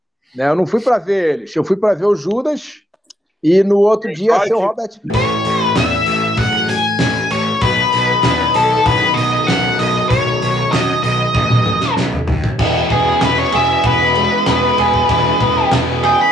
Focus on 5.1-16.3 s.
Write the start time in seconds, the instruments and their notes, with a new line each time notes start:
Already playing: overdriven electric guitar A2 E3 A3 C#4 E4 A4
5.13 picked electric bass A1, lead electric guitar C#5, kick, open hi-hat
5.45 picked electric bass A1, open hi-hat
5.64 lead electric guitar B4
5.75 picked electric bass E2, lead electric guitar E5, snare, open hi-hat
6.06 picked electric bass A1, open hi-hat
6.37 picked electric bass F#1, lead electric guitar F#5, kick, open hi-hat
6.69 lead electric guitar G#5, open hi-hat
6.99 picked electric bass A1, snare, open hi-hat
7.31 picked electric bass A1, lead electric guitar C#5, open hi-hat
7.61 picked electric bass B1, overdriven electric guitar B2 D#3 F#3 B3 D#4 B4, lead electric guitar B4, kick, open hi-hat
7.93 picked electric bass B1, open hi-hat
8.23 picked electric bass E2, snare, open hi-hat
8.54 picked electric bass B1, lead electric guitar A4, open hi-hat
8.86 picked electric bass F#1, lead electric guitar B4, kick, open hi-hat
9.14 picked electric bass B1, lead electric guitar D#5, open hi-hat
9.47 picked electric bass B1, lead electric guitar F#5, snare, open hi-hat
9.79 picked electric bass B1, lead electric guitar D#5, open hi-hat
10.09 picked electric bass B1, lead electric guitar C#5, kick, open hi-hat
10.42 picked electric bass B1, open hi-hat
10.72 picked electric bass F#2, lead electric guitar D#5, snare, open hi-hat
11.03 picked electric bass B1, lead electric guitar D#5, open hi-hat
11.34 picked electric bass A1, kick
11.50 high tom
11.66 mid tom
11.81 snare
11.97 picked electric bass B1, snare
12.13 mid tom
12.27 picked electric bass D#2, floor tom
12.44 kick
12.59 picked electric bass E1, overdriven electric guitar E3 G#3 B3 E4, kick, crash
12.90 picked electric bass E1, clean electric guitar B3, lead electric guitar G#4, kick, ride
13.06 overdriven electric guitar G#3 B3 E4
13.21 picked electric bass E1, overdriven electric guitar E3 G#3 B3 E4, lead electric guitar B4, snare, ride
13.38 lead electric guitar C#5
13.52 picked electric bass E1, overdriven electric guitar E3 G#3 B3 E4, clean electric guitar G#4, lead electric guitar E5, ride
13.69 muted overdriven electric guitar stroke
13.84 picked electric bass E1, clean electric guitar B3, lead electric guitar B4, kick, ride
14.00 overdriven electric guitar G#3 B3 E4
14.15 overdriven electric guitar E3 G#3 B3 E4, ride
14.33 muted overdriven electric guitar stroke
14.46 picked electric bass E1, overdriven electric guitar E3 G#3 B3 E4, snare, ride
14.64 overdriven electric guitar G#3 B3 E4
14.78 picked electric bass E1, overdriven electric guitar E3 G#3 B3 E4, clean electric guitar G#4, ride
14.94 kick
15.09 picked electric bass E1, overdriven electric guitar E3 G#3 B3, kick, ride
15.13 overdriven electric guitar E4
15.40 picked electric bass E1, clean electric guitar B3, kick, ride
15.57 overdriven electric guitar G#3 B3 E4
15.71 picked electric bass E1, overdriven electric guitar E3 G#3 B3, snare, ride
15.76 overdriven electric guitar E4
16.03 overdriven electric guitar E3 G#3 B3 E4, clean electric guitar G#4, lead electric guitar G5, ride
16.20 lead electric guitar B5, muted overdriven electric guitar stroke